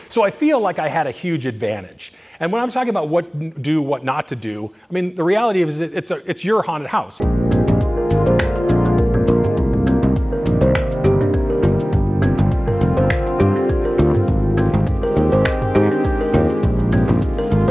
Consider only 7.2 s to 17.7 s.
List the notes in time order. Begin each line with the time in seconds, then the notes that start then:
Already playing: G#3
7.22 A#1 D3 A#3 F4, kick, shaker
7.51 C4, darbuka dum, shaker
7.68 A#1, mid tom, darbuka ka, darbuka tek, shaker
7.81 kick, shaker
7.97 A#4
8.10 G#1, darbuka ka, shaker
8.26 A#1 C5, darbuka tek, shaker
8.39 finger snap, kick, mid tom, shaker
8.56 darbuka ka, shaker
8.69 A#1 C4, darbuka tek, shaker
8.85 A#3, darbuka ka, shaker
8.98 A#4, kick, shaker
9.14 C4, mid tom
9.28 A#1 A#4, shaker
9.44 darbuka ka, darbuka dum, shaker
9.57 C2 C3 D#3 G3, kick, shaker
9.73 mid tom
9.87 C4, shaker
10.03 C2, darbuka ka, darbuka tek, shaker
10.16 kick, shaker
10.32 A#4
10.45 A#1, mid tom, darbuka ka, shaker
10.61 C2 C5, darbuka tek, shaker
10.75 finger snap, kick, shaker
10.91 shaker
11.04 G1 G4, darbuka ka, darbuka tek, shaker
11.21 D4, mid tom, shaker
11.34 C4, kick, shaker
11.50 A#4, darbuka ka
11.63 G1 F4, darbuka tek, shaker
11.80 shaker
11.93 G1 D3 C4 F4, kick, mid tom, shaker
12.21 C4, darbuka dum, shaker
12.38 G1, darbuka ka, darbuka tek, shaker
12.52 kick, shaker
12.68 A#4, mid tom
12.81 F1, darbuka ka, shaker
12.97 G1 C5, darbuka tek, shaker
13.10 finger snap, kick, shaker
13.26 darbuka ka, shaker
13.39 G2 G4, mid tom, darbuka tek, shaker
13.55 D4, darbuka ka, shaker
13.69 C4, kick, shaker
13.85 A#4
13.98 D2 F4, shaker
14.15 mid tom, darbuka dum, shaker
14.28 G#1 D#3 G#3 C4 G4, kick, shaker
14.57 C4, shaker
14.74 G#1, darbuka ka, darbuka tek, shaker
14.87 kick, mid tom, shaker
15.03 A#4
15.16 D#2, darbuka ka, shaker
15.32 G#1 C5, darbuka tek, shaker
15.45 finger snap, kick, shaker
15.62 mid tom, shaker
15.75 G#2 G4, darbuka ka, darbuka tek, shaker
15.91 D4, shaker
16.04 C4, kick, shaker
16.21 A#4, darbuka ka
16.34 D#2 F4, mid tom, darbuka tek, shaker
16.50 shaker
16.63 A#1 D3 A#3 F4, kick, shaker
16.79 shaker
16.92 C4, darbuka dum, shaker
17.08 A#1, mid tom, darbuka ka, darbuka tek, shaker
17.22 kick, shaker
17.38 A#4
17.51 G#1, darbuka ka, darbuka tek, shaker